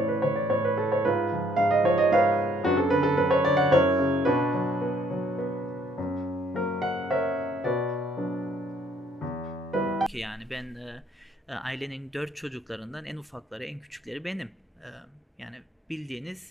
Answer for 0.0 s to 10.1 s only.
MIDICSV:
0, 0, Header, 1, 2, 480
1, 0, Start_track
1, 0, Tempo, 538117
1, 935, Time_signature, 3, 2, 24, 8
1, 4288, Tempo, 574713
1, 6208, Tempo, 530504
1, 8884, End_track
2, 0, Start_track
2, 0, Title_t, "Grand piano"
2, 0, Program_c, 0, 0
2, 0, Control_c, 0, 64, 127
2, 0, Note_on_c, 0, 45, 45
2, 0, Note_on_c, 0, 52, 42
2, 0, Note_on_c, 0, 61, 44
2, 0, Note_on_c, 0, 64, 50
2, 0, Note_on_c, 0, 71, 58
2, 0, Note_on_c, 0, 73, 64
2, 0, Note_on_c, 0, 74, 65
2, 74, Note_off_c, 0, 71, 0
2, 74, Note_on_c, 0, 71, 65
2, 179, Note_off_c, 0, 61, 0
2, 180, Note_off_c, 0, 64, 0
2, 195, Note_off_c, 0, 71, 0
2, 197, Note_off_c, 0, 73, 0
2, 197, Note_on_c, 0, 73, 70
2, 200, Note_off_c, 0, 52, 0
2, 213, Note_on_c, 0, 52, 41
2, 317, Note_off_c, 0, 74, 0
2, 317, Note_on_c, 0, 74, 64
2, 318, Note_off_c, 0, 73, 0
2, 435, Note_off_c, 0, 45, 0
2, 445, Note_on_c, 0, 73, 69
2, 448, Note_on_c, 0, 45, 51
2, 451, Note_off_c, 0, 74, 0
2, 575, Note_off_c, 0, 73, 0
2, 575, Note_on_c, 0, 71, 65
2, 688, Note_off_c, 0, 71, 0
2, 691, Note_on_c, 0, 69, 71
2, 817, Note_off_c, 0, 69, 0
2, 819, Note_on_c, 0, 73, 67
2, 914, Note_off_c, 0, 52, 0
2, 917, Note_off_c, 0, 45, 0
2, 935, Note_on_c, 0, 71, 82
2, 939, Note_on_c, 0, 44, 59
2, 940, Note_off_c, 0, 73, 0
2, 946, Control_c, 0, 64, 0
2, 948, Note_on_c, 0, 65, 61
2, 1112, Control_c, 0, 64, 127
2, 1180, Note_on_c, 0, 53, 47
2, 1373, Note_off_c, 0, 71, 0
2, 1393, Note_off_c, 0, 44, 0
2, 1396, Note_on_c, 0, 77, 88
2, 1407, Note_on_c, 0, 44, 55
2, 1522, Note_on_c, 0, 75, 85
2, 1523, Note_off_c, 0, 77, 0
2, 1615, Note_off_c, 0, 65, 0
2, 1623, Note_off_c, 0, 53, 0
2, 1637, Note_on_c, 0, 53, 48
2, 1646, Note_off_c, 0, 75, 0
2, 1652, Note_on_c, 0, 73, 84
2, 1764, Note_on_c, 0, 75, 87
2, 1772, Note_off_c, 0, 73, 0
2, 1874, Note_off_c, 0, 44, 0
2, 1878, Note_off_c, 0, 75, 0
2, 1888, Note_on_c, 0, 44, 58
2, 1895, Note_on_c, 0, 77, 91
2, 1905, Note_on_c, 0, 71, 68
2, 1908, Note_on_c, 0, 73, 66
2, 2334, Note_off_c, 0, 77, 0
2, 2337, Note_off_c, 0, 53, 0
2, 2339, Note_off_c, 0, 71, 0
2, 2341, Note_off_c, 0, 73, 0
2, 2349, Note_off_c, 0, 44, 0
2, 2352, Note_on_c, 0, 42, 68
2, 2359, Note_on_c, 0, 66, 99
2, 2372, Note_on_c, 0, 59, 68
2, 2375, Control_c, 0, 64, 0
2, 2377, Note_on_c, 0, 62, 67
2, 2469, Note_off_c, 0, 66, 0
2, 2473, Note_on_c, 0, 69, 85
2, 2552, Control_c, 0, 64, 127
2, 2585, Note_off_c, 0, 69, 0
2, 2589, Note_on_c, 0, 71, 99
2, 2599, Note_on_c, 0, 50, 57
2, 2703, Note_off_c, 0, 71, 0
2, 2703, Note_on_c, 0, 69, 96
2, 2821, Note_off_c, 0, 42, 0
2, 2830, Note_on_c, 0, 71, 91
2, 2832, Note_off_c, 0, 69, 0
2, 2834, Note_on_c, 0, 42, 59
2, 2943, Note_off_c, 0, 71, 0
2, 2949, Note_on_c, 0, 73, 94
2, 3044, Note_off_c, 0, 59, 0
2, 3046, Note_off_c, 0, 62, 0
2, 3064, Note_off_c, 0, 50, 0
2, 3073, Note_on_c, 0, 74, 102
2, 3076, Note_off_c, 0, 73, 0
2, 3078, Note_on_c, 0, 50, 50
2, 3182, Note_on_c, 0, 78, 97
2, 3199, Note_off_c, 0, 74, 0
2, 3295, Note_off_c, 0, 42, 0
2, 3308, Note_on_c, 0, 42, 75
2, 3311, Note_off_c, 0, 50, 0
2, 3314, Note_off_c, 0, 78, 0
2, 3319, Note_on_c, 0, 73, 100
2, 3327, Control_c, 0, 64, 0
2, 3329, Note_on_c, 0, 64, 68
2, 3330, Note_on_c, 0, 70, 70
2, 3498, Control_c, 0, 64, 127
2, 3561, Note_on_c, 0, 49, 59
2, 3776, Note_off_c, 0, 64, 0
2, 3776, Note_off_c, 0, 70, 0
2, 3784, Note_off_c, 0, 42, 0
2, 3791, Note_on_c, 0, 71, 97
2, 3797, Note_off_c, 0, 49, 0
2, 3800, Note_on_c, 0, 66, 67
2, 3801, Note_on_c, 0, 62, 71
2, 3804, Note_on_c, 0, 47, 76
2, 3814, Control_c, 0, 64, 0
2, 3819, Note_off_c, 0, 73, 0
2, 3999, Control_c, 0, 64, 127
2, 4048, Note_on_c, 0, 54, 58
2, 4295, Note_on_c, 0, 59, 63
2, 4524, Note_off_c, 0, 54, 0
2, 4536, Note_on_c, 0, 54, 53
2, 4757, Note_off_c, 0, 59, 0
2, 4770, Note_on_c, 0, 59, 61
2, 4984, Note_off_c, 0, 71, 0
2, 4988, Note_off_c, 0, 62, 0
2, 4988, Note_off_c, 0, 66, 0
2, 5232, Note_off_c, 0, 47, 0
2, 5250, Note_off_c, 0, 54, 0
2, 5250, Note_off_c, 0, 59, 0
2, 5267, Note_on_c, 0, 42, 53
2, 5275, Control_c, 0, 64, 0
2, 5403, Control_c, 0, 64, 127
2, 5738, Note_on_c, 0, 54, 41
2, 5746, Note_on_c, 0, 61, 42
2, 5747, Note_on_c, 0, 58, 38
2, 5751, Note_on_c, 0, 70, 74
2, 5966, Note_on_c, 0, 78, 84
2, 5990, Note_off_c, 0, 70, 0
2, 6207, Note_on_c, 0, 76, 80
2, 6208, Note_on_c, 0, 73, 57
2, 6210, Note_off_c, 0, 78, 0
2, 6215, Note_on_c, 0, 70, 58
2, 6661, Note_off_c, 0, 42, 0
2, 6661, Note_off_c, 0, 76, 0
2, 6662, Note_off_c, 0, 73, 0
2, 6664, Note_off_c, 0, 54, 0
2, 6666, Note_off_c, 0, 70, 0
2, 6668, Note_off_c, 0, 61, 0
2, 6669, Note_off_c, 0, 58, 0
2, 6693, Note_on_c, 0, 74, 71
2, 6697, Note_on_c, 0, 47, 58
2, 6700, Note_on_c, 0, 66, 52
2, 6704, Note_on_c, 0, 71, 54
2, 6710, Control_c, 0, 64, 0
2, 6889, Control_c, 0, 64, 127
2, 7171, Note_on_c, 0, 54, 44
2, 7175, Note_on_c, 0, 59, 38
2, 7180, Note_on_c, 0, 62, 45
2, 7615, Note_off_c, 0, 74, 0
2, 7618, Note_off_c, 0, 66, 0
2, 7621, Note_off_c, 0, 71, 0
2, 8088, Note_off_c, 0, 47, 0
2, 8093, Note_off_c, 0, 54, 0
2, 8095, Note_off_c, 0, 59, 0
2, 8097, Note_off_c, 0, 62, 0
2, 8114, Note_on_c, 0, 40, 64
2, 8134, Control_c, 0, 64, 0
2, 8298, Control_c, 0, 64, 127
2, 8585, Note_on_c, 0, 71, 78
2, 8595, Note_on_c, 0, 55, 49
2, 8595, Note_on_c, 0, 59, 44
2, 8598, Note_on_c, 0, 64, 55
2, 8833, Note_on_c, 0, 79, 95
2, 8847, Note_off_c, 0, 71, 0
2, 8884, Note_off_c, 0, 40, 0
2, 8884, Note_off_c, 0, 55, 0
2, 8884, Note_off_c, 0, 59, 0
2, 8884, Note_off_c, 0, 64, 0
2, 8884, Note_off_c, 0, 79, 0
2, 8884, End_track
0, 0, End_of_file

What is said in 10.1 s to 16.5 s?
ki yani ben ailenin dört çocuklarından en ufakları, en küçükleri benim. E, yani bildiğiniz